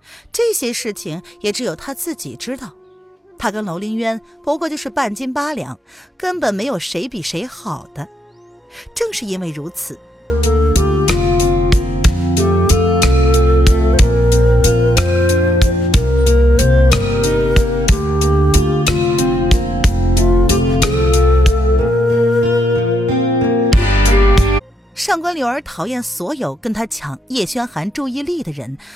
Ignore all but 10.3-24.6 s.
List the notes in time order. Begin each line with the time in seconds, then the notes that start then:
Already playing: D2 D3 A#4
10.43 A#3 A4, closed hi-hat
10.75 D2 F4 G4, closed hi-hat
11.08 F1 F3 F4, cross-stick, closed hi-hat
11.40 C4, closed hi-hat
11.72 A#3, kick, closed hi-hat
12.04 F2, kick, closed hi-hat
12.37 A3 G4, closed hi-hat
12.69 F2 F4 A4, closed hi-hat
13.02 C2 F3, cross-stick, closed hi-hat
13.34 C4, closed hi-hat
13.67 A3, kick, closed hi-hat
13.94 C5
13.99 A#1 A#2 A#4, kick, closed hi-hat
14.32 C4, closed hi-hat
14.64 A#1 F4, closed hi-hat
14.96 F2 F3 C5, cross-stick, closed hi-hat
15.29 D4, closed hi-hat
15.62 C4, kick, closed hi-hat
15.93 C2 C3 A#4, kick, closed hi-hat
16.26 A#3, closed hi-hat
16.58 C2 G4 C5, closed hi-hat
16.91 G1 G3 A#4, cross-stick, closed hi-hat
17.23 D#4, closed hi-hat
17.56 A#3, kick, closed hi-hat
17.88 D2 D3 G4, kick, closed hi-hat
18.21 A#3, closed hi-hat
18.54 D2 F4, closed hi-hat
18.86 F1 F3 F4, cross-stick, closed hi-hat
19.18 C4, closed hi-hat
19.51 A#3, kick, closed hi-hat
19.84 F1 F2, kick, closed hi-hat
20.16 A3 F4, closed hi-hat
20.49 F1 F4 G4, closed hi-hat
20.82 C2 F3 A4, cross-stick, closed hi-hat
21.13 C4, closed hi-hat
21.46 A3, kick, closed hi-hat
21.79 A#2 A#4
22.10 A#3
22.43 F4
22.75 F3
23.09 C4
23.41 A#3
23.73 G1 G2 G3 D4 G4, kick, crash
23.77 F4
24.05 A#3, closed hi-hat
24.10 G4
24.38 G1 D4, kick, closed hi-hat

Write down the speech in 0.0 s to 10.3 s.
这些事情也只有她自己知道，她跟楼凌渊不过就是半斤八两，根本没有谁比谁好的。正是因为如此，